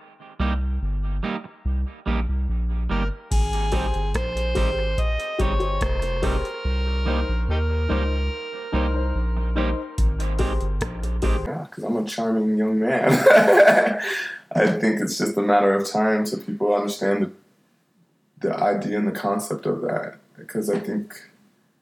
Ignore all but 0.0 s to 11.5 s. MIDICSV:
0, 0, Header, 1, 7, 480
1, 0, Start_track
1, 0, Key_signature, -4, "major"
1, 0, Tempo, 833333
1, 1907, Time_signature, 4, 2, 24, 8
1, 6602, End_track
2, 0, Start_track
2, 0, Title_t, "Harmonica"
2, 0, Program_c, 0, 22
2, 1678, Note_on_c, 0, 70, 84
2, 1770, Note_off_c, 0, 70, 0
2, 1915, Note_on_c, 0, 68, 102
2, 2369, Note_off_c, 0, 68, 0
2, 2397, Note_on_c, 0, 72, 114
2, 2883, Note_on_c, 0, 75, 115
2, 2891, Note_off_c, 0, 72, 0
2, 3120, Note_on_c, 0, 73, 99
2, 3129, Note_off_c, 0, 75, 0
2, 3365, Note_on_c, 0, 72, 101
2, 3374, Note_off_c, 0, 73, 0
2, 3596, Note_off_c, 0, 72, 0
2, 3602, Note_on_c, 0, 70, 113
2, 4292, Note_off_c, 0, 70, 0
2, 4324, Note_on_c, 0, 63, 69
2, 4324, Note_on_c, 0, 67, 69
2, 4324, Note_on_c, 0, 70, 99
2, 4359, Note_off_c, 0, 67, 0
2, 4363, Note_off_c, 0, 63, 0
2, 5492, Note_off_c, 0, 70, 0
2, 6602, End_track
3, 0, Start_track
3, 0, Title_t, "Grand piano"
3, 0, Program_c, 1, 0
3, 2144, Note_on_c, 1, 67, 86
3, 2147, Note_on_c, 1, 68, 75
3, 2151, Note_on_c, 1, 72, 90
3, 2273, Note_off_c, 1, 67, 0
3, 2274, Note_off_c, 1, 68, 0
3, 2276, Note_off_c, 1, 72, 0
3, 2509, Note_on_c, 1, 68, 23
3, 2511, Note_on_c, 1, 72, 27
3, 2557, Note_off_c, 1, 68, 0
3, 2557, Note_off_c, 1, 72, 0
3, 2620, Note_on_c, 1, 67, 87
3, 2624, Note_on_c, 1, 68, 79
3, 2627, Note_on_c, 1, 72, 98
3, 2751, Note_off_c, 1, 67, 0
3, 2753, Note_off_c, 1, 68, 0
3, 2754, Note_off_c, 1, 72, 0
3, 3102, Note_on_c, 1, 67, 82
3, 3105, Note_on_c, 1, 68, 83
3, 3108, Note_on_c, 1, 72, 97
3, 3216, Note_off_c, 1, 67, 0
3, 3219, Note_off_c, 1, 68, 0
3, 3224, Note_off_c, 1, 72, 0
3, 3225, Note_on_c, 1, 67, 75
3, 3228, Note_on_c, 1, 68, 67
3, 3233, Note_on_c, 1, 72, 82
3, 3349, Note_off_c, 1, 67, 0
3, 3351, Note_off_c, 1, 68, 0
3, 3353, Note_off_c, 1, 72, 0
3, 3585, Note_on_c, 1, 67, 89
3, 3589, Note_on_c, 1, 68, 83
3, 3590, Note_on_c, 1, 72, 101
3, 3713, Note_off_c, 1, 67, 0
3, 3715, Note_off_c, 1, 68, 0
3, 3716, Note_off_c, 1, 72, 0
3, 4063, Note_on_c, 1, 63, 82
3, 4066, Note_on_c, 1, 70, 78
3, 4069, Note_on_c, 1, 72, 92
3, 4192, Note_off_c, 1, 63, 0
3, 4194, Note_off_c, 1, 70, 0
3, 4195, Note_off_c, 1, 72, 0
3, 4429, Note_on_c, 1, 70, 23
3, 4430, Note_on_c, 1, 72, 28
3, 4477, Note_off_c, 1, 70, 0
3, 4477, Note_off_c, 1, 72, 0
3, 4542, Note_on_c, 1, 63, 90
3, 4547, Note_on_c, 1, 70, 81
3, 4549, Note_on_c, 1, 72, 104
3, 4672, Note_off_c, 1, 63, 0
3, 4674, Note_off_c, 1, 70, 0
3, 4675, Note_off_c, 1, 72, 0
3, 5025, Note_on_c, 1, 63, 90
3, 5028, Note_on_c, 1, 70, 82
3, 5031, Note_on_c, 1, 72, 100
3, 5139, Note_off_c, 1, 63, 0
3, 5143, Note_off_c, 1, 70, 0
3, 5145, Note_off_c, 1, 72, 0
3, 5148, Note_on_c, 1, 63, 73
3, 5151, Note_on_c, 1, 70, 68
3, 5154, Note_on_c, 1, 72, 81
3, 5271, Note_off_c, 1, 63, 0
3, 5272, Note_off_c, 1, 70, 0
3, 5274, Note_off_c, 1, 72, 0
3, 5503, Note_on_c, 1, 63, 97
3, 5507, Note_on_c, 1, 70, 88
3, 5510, Note_on_c, 1, 72, 106
3, 5632, Note_off_c, 1, 63, 0
3, 5634, Note_off_c, 1, 70, 0
3, 5636, Note_off_c, 1, 72, 0
3, 5985, Note_on_c, 1, 67, 91
3, 5989, Note_on_c, 1, 68, 79
3, 5993, Note_on_c, 1, 72, 96
3, 6113, Note_off_c, 1, 67, 0
3, 6115, Note_off_c, 1, 68, 0
3, 6117, Note_off_c, 1, 72, 0
3, 6351, Note_on_c, 1, 68, 24
3, 6351, Note_on_c, 1, 72, 25
3, 6397, Note_off_c, 1, 68, 0
3, 6397, Note_off_c, 1, 72, 0
3, 6465, Note_on_c, 1, 67, 91
3, 6468, Note_on_c, 1, 68, 88
3, 6471, Note_on_c, 1, 72, 103
3, 6593, Note_off_c, 1, 67, 0
3, 6594, Note_off_c, 1, 68, 0
3, 6596, Note_off_c, 1, 72, 0
3, 6602, End_track
4, 0, Start_track
4, 0, Title_t, "Clean electric guitar"
4, 0, Program_c, 2, 27
4, 228, Note_on_c, 2, 55, 85
4, 233, Note_on_c, 2, 58, 83
4, 236, Note_on_c, 2, 63, 90
4, 237, Note_on_c, 2, 67, 95
4, 297, Note_off_c, 2, 55, 0
4, 299, Note_off_c, 2, 58, 0
4, 301, Note_off_c, 2, 63, 0
4, 302, Note_off_c, 2, 67, 0
4, 708, Note_on_c, 2, 55, 82
4, 713, Note_on_c, 2, 58, 81
4, 715, Note_on_c, 2, 63, 89
4, 718, Note_on_c, 2, 67, 82
4, 777, Note_off_c, 2, 55, 0
4, 780, Note_off_c, 2, 58, 0
4, 781, Note_off_c, 2, 63, 0
4, 782, Note_off_c, 2, 67, 0
4, 1186, Note_on_c, 2, 55, 71
4, 1191, Note_on_c, 2, 58, 77
4, 1194, Note_on_c, 2, 63, 79
4, 1198, Note_on_c, 2, 67, 85
4, 1256, Note_off_c, 2, 55, 0
4, 1259, Note_off_c, 2, 58, 0
4, 1260, Note_off_c, 2, 63, 0
4, 1262, Note_off_c, 2, 67, 0
4, 1667, Note_on_c, 2, 55, 77
4, 1673, Note_on_c, 2, 58, 73
4, 1674, Note_on_c, 2, 63, 74
4, 1679, Note_on_c, 2, 67, 82
4, 1737, Note_off_c, 2, 55, 0
4, 1740, Note_off_c, 2, 58, 0
4, 1741, Note_off_c, 2, 63, 0
4, 1743, Note_off_c, 2, 67, 0
4, 2143, Note_on_c, 2, 55, 88
4, 2145, Note_on_c, 2, 60, 94
4, 2150, Note_on_c, 2, 63, 93
4, 2153, Note_on_c, 2, 67, 99
4, 2215, Note_off_c, 2, 55, 0
4, 2216, Note_off_c, 2, 60, 0
4, 2219, Note_off_c, 2, 63, 0
4, 2220, Note_off_c, 2, 67, 0
4, 2625, Note_on_c, 2, 55, 85
4, 2627, Note_on_c, 2, 60, 87
4, 2633, Note_on_c, 2, 63, 93
4, 2633, Note_on_c, 2, 67, 98
4, 2696, Note_off_c, 2, 55, 0
4, 2698, Note_off_c, 2, 60, 0
4, 2701, Note_off_c, 2, 63, 0
4, 2701, Note_off_c, 2, 67, 0
4, 3107, Note_on_c, 2, 55, 82
4, 3113, Note_on_c, 2, 60, 87
4, 3115, Note_on_c, 2, 63, 88
4, 3119, Note_on_c, 2, 67, 84
4, 3178, Note_off_c, 2, 55, 0
4, 3181, Note_off_c, 2, 60, 0
4, 3181, Note_off_c, 2, 63, 0
4, 3183, Note_off_c, 2, 67, 0
4, 3585, Note_on_c, 2, 55, 80
4, 3591, Note_on_c, 2, 60, 80
4, 3593, Note_on_c, 2, 63, 87
4, 3595, Note_on_c, 2, 67, 95
4, 3657, Note_off_c, 2, 55, 0
4, 3660, Note_off_c, 2, 60, 0
4, 3660, Note_off_c, 2, 63, 0
4, 3662, Note_off_c, 2, 67, 0
4, 4066, Note_on_c, 2, 55, 86
4, 4070, Note_on_c, 2, 58, 88
4, 4073, Note_on_c, 2, 63, 94
4, 4076, Note_on_c, 2, 67, 93
4, 4137, Note_off_c, 2, 55, 0
4, 4139, Note_off_c, 2, 58, 0
4, 4141, Note_off_c, 2, 63, 0
4, 4142, Note_off_c, 2, 67, 0
4, 4548, Note_on_c, 2, 55, 85
4, 4552, Note_on_c, 2, 58, 80
4, 4557, Note_on_c, 2, 63, 84
4, 4560, Note_on_c, 2, 67, 89
4, 4618, Note_off_c, 2, 55, 0
4, 4620, Note_off_c, 2, 58, 0
4, 4622, Note_off_c, 2, 63, 0
4, 4624, Note_off_c, 2, 67, 0
4, 5029, Note_on_c, 2, 55, 73
4, 5033, Note_on_c, 2, 58, 87
4, 5035, Note_on_c, 2, 63, 85
4, 5038, Note_on_c, 2, 67, 85
4, 5098, Note_off_c, 2, 55, 0
4, 5100, Note_off_c, 2, 58, 0
4, 5101, Note_off_c, 2, 63, 0
4, 5103, Note_off_c, 2, 67, 0
4, 5508, Note_on_c, 2, 55, 86
4, 5511, Note_on_c, 2, 58, 85
4, 5516, Note_on_c, 2, 63, 99
4, 5517, Note_on_c, 2, 67, 102
4, 5578, Note_off_c, 2, 55, 0
4, 5579, Note_off_c, 2, 58, 0
4, 5582, Note_off_c, 2, 63, 0
4, 5582, Note_off_c, 2, 67, 0
4, 5984, Note_on_c, 2, 51, 87
4, 5989, Note_on_c, 2, 56, 87
4, 5989, Note_on_c, 2, 60, 92
4, 5993, Note_on_c, 2, 67, 95
4, 6056, Note_off_c, 2, 51, 0
4, 6058, Note_off_c, 2, 56, 0
4, 6058, Note_off_c, 2, 60, 0
4, 6060, Note_off_c, 2, 67, 0
4, 6466, Note_on_c, 2, 51, 79
4, 6470, Note_on_c, 2, 56, 83
4, 6474, Note_on_c, 2, 60, 82
4, 6476, Note_on_c, 2, 67, 83
4, 6537, Note_off_c, 2, 51, 0
4, 6539, Note_off_c, 2, 56, 0
4, 6540, Note_off_c, 2, 60, 0
4, 6541, Note_off_c, 2, 67, 0
4, 6602, End_track
5, 0, Start_track
5, 0, Title_t, "Sub bass"
5, 0, Program_c, 3, 38
5, 226, Note_on_c, 3, 36, 87
5, 452, Note_off_c, 3, 36, 0
5, 471, Note_on_c, 3, 31, 86
5, 694, Note_off_c, 3, 31, 0
5, 950, Note_on_c, 3, 36, 96
5, 1064, Note_off_c, 3, 36, 0
5, 1191, Note_on_c, 3, 34, 89
5, 1304, Note_off_c, 3, 34, 0
5, 1317, Note_on_c, 3, 36, 85
5, 1424, Note_off_c, 3, 36, 0
5, 1433, Note_on_c, 3, 34, 84
5, 1656, Note_off_c, 3, 34, 0
5, 1673, Note_on_c, 3, 31, 89
5, 1786, Note_off_c, 3, 31, 0
5, 1910, Note_on_c, 3, 32, 99
5, 2250, Note_off_c, 3, 32, 0
5, 2276, Note_on_c, 3, 31, 90
5, 2383, Note_off_c, 3, 31, 0
5, 2390, Note_on_c, 3, 34, 91
5, 2614, Note_off_c, 3, 34, 0
5, 2630, Note_on_c, 3, 32, 94
5, 2854, Note_off_c, 3, 32, 0
5, 3110, Note_on_c, 3, 31, 88
5, 3334, Note_off_c, 3, 31, 0
5, 3349, Note_on_c, 3, 29, 96
5, 3689, Note_off_c, 3, 29, 0
5, 3828, Note_on_c, 3, 36, 106
5, 4169, Note_off_c, 3, 36, 0
5, 4197, Note_on_c, 3, 34, 90
5, 4304, Note_off_c, 3, 34, 0
5, 4311, Note_on_c, 3, 39, 94
5, 4535, Note_off_c, 3, 39, 0
5, 4554, Note_on_c, 3, 37, 102
5, 4777, Note_off_c, 3, 37, 0
5, 5030, Note_on_c, 3, 36, 91
5, 5254, Note_off_c, 3, 36, 0
5, 5271, Note_on_c, 3, 34, 90
5, 5610, Note_off_c, 3, 34, 0
5, 5751, Note_on_c, 3, 32, 107
5, 6090, Note_off_c, 3, 32, 0
5, 6114, Note_on_c, 3, 31, 84
5, 6222, Note_off_c, 3, 31, 0
5, 6229, Note_on_c, 3, 34, 95
5, 6453, Note_off_c, 3, 34, 0
5, 6470, Note_on_c, 3, 32, 94
5, 6602, Note_off_c, 3, 32, 0
5, 6602, End_track
6, 0, Start_track
6, 0, Title_t, "Muted clean electric guitar strokes"
6, 831, Note_on_c, 9, 29, 38
6, 888, Note_off_c, 9, 29, 0
6, 3470, Note_on_c, 9, 29, 51
6, 3528, Note_off_c, 9, 29, 0
6, 5395, Note_on_c, 9, 29, 44
6, 5453, Note_off_c, 9, 29, 0
6, 6602, End_track
7, 0, Start_track
7, 0, Title_t, "Drums"
7, 1908, Note_on_c, 9, 36, 111
7, 1910, Note_on_c, 9, 42, 100
7, 1910, Note_on_c, 9, 49, 93
7, 1966, Note_off_c, 9, 36, 0
7, 1968, Note_off_c, 9, 42, 0
7, 1968, Note_off_c, 9, 49, 0
7, 2034, Note_on_c, 9, 42, 50
7, 2092, Note_off_c, 9, 42, 0
7, 2141, Note_on_c, 9, 46, 53
7, 2148, Note_on_c, 9, 36, 88
7, 2199, Note_off_c, 9, 46, 0
7, 2206, Note_off_c, 9, 36, 0
7, 2269, Note_on_c, 9, 42, 33
7, 2326, Note_off_c, 9, 42, 0
7, 2387, Note_on_c, 9, 42, 94
7, 2388, Note_on_c, 9, 36, 104
7, 2393, Note_on_c, 9, 37, 117
7, 2445, Note_off_c, 9, 36, 0
7, 2445, Note_off_c, 9, 42, 0
7, 2451, Note_off_c, 9, 37, 0
7, 2516, Note_on_c, 9, 42, 62
7, 2574, Note_off_c, 9, 42, 0
7, 2623, Note_on_c, 9, 46, 74
7, 2628, Note_on_c, 9, 36, 95
7, 2680, Note_off_c, 9, 46, 0
7, 2686, Note_off_c, 9, 36, 0
7, 2867, Note_on_c, 9, 36, 114
7, 2869, Note_on_c, 9, 42, 73
7, 2925, Note_off_c, 9, 36, 0
7, 2926, Note_off_c, 9, 42, 0
7, 2993, Note_on_c, 9, 42, 52
7, 3051, Note_off_c, 9, 42, 0
7, 3107, Note_on_c, 9, 36, 97
7, 3108, Note_on_c, 9, 42, 84
7, 3165, Note_off_c, 9, 36, 0
7, 3165, Note_off_c, 9, 42, 0
7, 3228, Note_on_c, 9, 42, 32
7, 3285, Note_off_c, 9, 42, 0
7, 3346, Note_on_c, 9, 42, 82
7, 3348, Note_on_c, 9, 36, 115
7, 3354, Note_on_c, 9, 37, 116
7, 3404, Note_off_c, 9, 42, 0
7, 3405, Note_off_c, 9, 36, 0
7, 3412, Note_off_c, 9, 37, 0
7, 3469, Note_on_c, 9, 42, 55
7, 3526, Note_off_c, 9, 42, 0
7, 3588, Note_on_c, 9, 46, 66
7, 3589, Note_on_c, 9, 36, 88
7, 3645, Note_off_c, 9, 46, 0
7, 3647, Note_off_c, 9, 36, 0
7, 3716, Note_on_c, 9, 42, 34
7, 3773, Note_off_c, 9, 42, 0
7, 5749, Note_on_c, 9, 36, 110
7, 5749, Note_on_c, 9, 42, 103
7, 5806, Note_off_c, 9, 36, 0
7, 5807, Note_off_c, 9, 42, 0
7, 5875, Note_on_c, 9, 42, 54
7, 5933, Note_off_c, 9, 42, 0
7, 5982, Note_on_c, 9, 46, 50
7, 5989, Note_on_c, 9, 36, 87
7, 6040, Note_off_c, 9, 46, 0
7, 6047, Note_off_c, 9, 36, 0
7, 6109, Note_on_c, 9, 42, 34
7, 6167, Note_off_c, 9, 42, 0
7, 6226, Note_on_c, 9, 42, 83
7, 6227, Note_on_c, 9, 36, 110
7, 6231, Note_on_c, 9, 37, 122
7, 6283, Note_off_c, 9, 42, 0
7, 6285, Note_off_c, 9, 36, 0
7, 6289, Note_off_c, 9, 37, 0
7, 6356, Note_on_c, 9, 42, 64
7, 6413, Note_off_c, 9, 42, 0
7, 6462, Note_on_c, 9, 46, 77
7, 6469, Note_on_c, 9, 36, 96
7, 6520, Note_off_c, 9, 46, 0
7, 6526, Note_off_c, 9, 36, 0
7, 6602, End_track
0, 0, End_of_file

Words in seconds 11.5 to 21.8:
Yeah, because I'm a charming young man. I think it's just a matter of time so people understand the, the idea and the concept of that. Because I think,